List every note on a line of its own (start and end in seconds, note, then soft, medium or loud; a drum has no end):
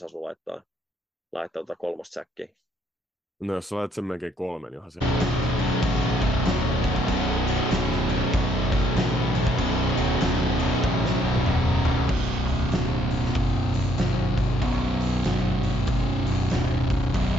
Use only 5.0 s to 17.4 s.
5.00 5.15 D1 medium
5.00 5.18 B1 medium
5.00 7.07 B1 medium
5.00 5.18 F#2 medium
5.00 7.07 F#2 loud
5.00 5.20 B2 loud
5.00 7.09 B2 loud
5.19 5.70 D1 medium
5.19 5.58 B1 medium
5.19 5.58 F#2 medium
5.19 5.59 B2 medium
5.19 snare loud
5.19 crash medium
5.41 snare soft
5.58 5.82 B1 medium
5.58 5.81 F#2 medium
5.58 5.83 B2 loud
5.58 crash medium
5.82 6.14 A1 loud
5.82 6.21 B1 medium
5.82 6.20 F#2 loud
5.82 6.22 B2 medium
5.82 kick loud
5.82 crash loud
6.21 6.41 B0 loud
6.21 6.44 B1 medium
6.21 6.44 F#2 loud
6.21 6.45 B2 loud
6.21 kick medium
6.21 crash medium
6.44 6.95 D1 loud
6.44 6.83 B1 medium
6.44 6.82 F#2 loud
6.44 6.84 B2 loud
6.44 snare loud
6.44 crash medium
6.83 7.06 B1 medium
6.83 7.06 F#2 medium
6.83 7.08 B2 medium
6.83 kick medium
6.83 crash medium
6.96 kick medium
7.07 7.58 B0 loud
7.07 7.45 B1 medium
7.07 9.57 B1 medium
7.07 7.45 F#2 medium
7.07 9.58 F#2 loud
7.07 7.46 B2 loud
7.07 9.60 B2 loud
7.07 kick loud
7.07 crash medium
7.46 7.70 B1 medium
7.46 7.69 F#2 medium
7.46 7.71 B2 loud
7.46 crash medium
7.70 8.21 D1 medium
7.70 8.08 B1 medium
7.70 8.08 F#2 loud
7.70 8.09 B2 loud
7.70 snare loud
7.70 crash medium
7.92 snare soft
8.09 8.33 B1 loud
8.09 8.33 F#2 loud
8.09 8.34 B2 loud
8.09 crash medium
8.33 8.84 F#1 loud
8.33 8.70 B1 loud
8.33 8.70 F#2 loud
8.33 8.72 B2 medium
8.33 kick loud
8.33 crash medium
8.71 8.94 B1 medium
8.71 8.94 F#2 medium
8.71 8.95 B2 medium
8.71 kick medium
8.71 crash medium
8.94 9.46 A1 loud
8.94 9.33 B1 loud
8.94 9.33 F#2 loud
8.94 9.34 B2 loud
8.94 snare loud
8.94 crash medium
9.34 9.57 B1 medium
9.34 9.57 F#2 medium
9.34 9.58 B2 loud
9.34 crash medium
9.47 kick loud
9.58 9.90 B0 loud
9.58 12.08 B1 medium
9.58 9.95 B1 medium
9.58 9.95 F#2 loud
9.58 12.08 F#2 loud
9.58 9.96 B2 loud
9.58 12.09 B2 loud
9.58 kick loud
9.58 crash medium
9.96 10.16 D1 loud
9.96 10.19 B1 medium
9.96 10.20 F#2 medium
9.96 10.20 B2 loud
9.96 crash medium
10.21 10.72 D1 medium
10.21 10.58 B1 medium
10.21 10.59 F#2 medium
10.21 10.59 B2 loud
10.21 snare loud
10.21 crash medium
10.59 10.82 B1 loud
10.59 10.83 F#2 loud
10.59 10.83 B2 loud
10.59 crash medium
10.83 11.15 A1 medium
10.83 11.21 B1 medium
10.83 11.21 F#2 medium
10.83 11.22 B2 medium
10.83 kick loud
11.05 snare medium
11.22 11.42 B0 loud
11.22 11.44 B1 medium
11.22 11.45 F#2 medium
11.22 11.45 B2 loud
11.35 mid tom medium
11.45 11.97 D1 loud
11.45 11.83 B1 medium
11.45 11.83 F#2 medium
11.45 11.84 B2 medium
11.45 mid tom medium
11.84 12.07 B1 medium
11.84 12.08 F#2 loud
11.84 12.08 B2 loud
11.84 floor tom loud
11.96 floor tom loud
12.09 12.45 B0 medium
12.09 13.77 B1 medium
12.09 13.73 F#2 medium
12.09 13.74 B2 medium
12.09 kick loud
12.09 crash loud
12.48 12.70 D1 medium
12.48 open hi-hat soft
12.72 13.31 D1 medium
12.72 snare loud
12.72 open hi-hat medium
13.11 open hi-hat medium
13.25 snare soft
13.35 13.94 F#1 loud
13.35 kick loud
13.35 open hi-hat medium
13.74 13.97 B1 medium
13.74 13.98 F#2 medium
13.74 14.00 B2 medium
13.74 open hi-hat medium
13.97 14.57 G1 medium
13.97 14.61 B1 medium
13.97 14.60 F#2 medium
13.97 14.63 B2 medium
13.97 snare loud
13.97 open hi-hat medium
14.37 kick medium
14.37 open hi-hat medium
14.61 16.29 B1 medium
14.61 15.21 B1 medium
14.61 16.25 F#2 medium
14.61 16.26 B2 medium
14.61 kick loud
14.61 open hi-hat medium
15.01 open hi-hat medium
15.24 15.84 G1 medium
15.24 snare loud
15.24 open hi-hat medium
15.63 open hi-hat medium
15.87 16.47 F#1 loud
15.87 kick loud
15.87 open hi-hat medium
16.27 16.50 B1 medium
16.27 16.50 F#2 medium
16.27 16.53 B2 medium
16.27 open hi-hat medium
16.50 17.11 D1 medium
16.50 17.13 B1 medium
16.50 17.13 F#2 medium
16.50 17.16 B2 medium
16.50 snare loud
16.50 open hi-hat medium
16.90 kick medium
16.90 open hi-hat medium
17.13 17.38 B0 medium
17.13 17.38 B1 medium
17.13 17.38 F#2 loud
17.13 17.38 B2 loud
17.13 kick loud
17.13 open hi-hat medium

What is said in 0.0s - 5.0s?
Sasu laittaa, laittaa tuota kolmosta säkkiä. No jos laitat sen melkein kolmen, niin se